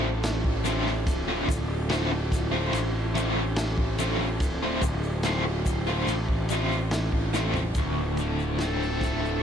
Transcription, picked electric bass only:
0.00 1.06 A1 medium
1.06 1.45 D1 medium
1.48 2.70 D1 medium
2.72 4.40 A1 medium
4.40 4.79 D1 medium
4.82 6.04 D1 medium
6.07 7.71 A1 medium
7.75 9.40 D1 medium

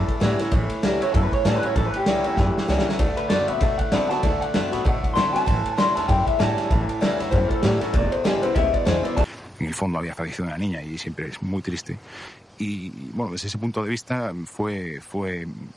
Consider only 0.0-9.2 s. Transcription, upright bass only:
0.08 muted upright bass stroke medium
0.21 0.35 A2 medium
0.39 muted upright bass stroke medium
0.52 0.66 A1 loud
0.70 muted upright bass stroke medium
0.83 0.97 C#2 loud
1.01 1.11 E2 medium
1.14 1.28 F#2 medium
1.32 muted upright bass stroke medium
1.45 1.59 A2 loud
1.63 muted upright bass stroke medium
1.76 1.89 A1 loud
1.93 muted upright bass stroke medium
2.07 2.20 C#2 medium
2.25 2.35 E2 medium
2.38 2.51 F#2 medium
2.56 muted upright bass stroke medium
2.68 2.82 C#2 medium
2.86 muted upright bass stroke medium
2.99 3.13 D2 loud
3.17 muted upright bass stroke medium
3.30 3.44 F#2 medium
3.49 3.59 A2 medium
3.61 3.75 B2 medium
3.79 muted upright bass stroke medium
3.93 4.06 D3 medium
4.11 muted upright bass stroke medium
4.24 4.37 D2 loud
4.42 muted upright bass stroke medium
4.55 4.68 F#2 medium
4.73 4.83 A2 medium
4.86 4.99 B2 medium
5.04 muted upright bass stroke medium
5.17 5.30 D3 medium
5.34 muted upright bass stroke medium
5.47 5.61 A1 loud
5.66 muted upright bass stroke medium
5.78 5.92 C#2 medium
5.96 6.06 E2 medium
6.09 6.23 F#2 medium
6.27 muted upright bass stroke medium
6.40 6.54 A2 medium
6.58 muted upright bass stroke medium
6.71 6.84 A1 loud
6.89 muted upright bass stroke medium
7.02 7.15 C#2 loud
7.20 7.30 E2 medium
7.32 7.46 F#2 medium
7.50 muted upright bass stroke medium
7.64 7.77 A2 medium
7.81 muted upright bass stroke medium
7.94 8.08 E1 loud
8.13 muted upright bass stroke medium
8.25 8.39 G#1 medium
8.44 8.53 B1 medium
8.56 8.70 C#2 medium
8.74 muted upright bass stroke medium
8.87 9.01 E2 medium
9.05 muted upright bass stroke medium
9.17 9.24 D2 loud

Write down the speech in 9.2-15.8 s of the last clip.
en el fondo había fallecido una niña y siempre es muy triste. Y bueno, desde ese punto de vista fue, fue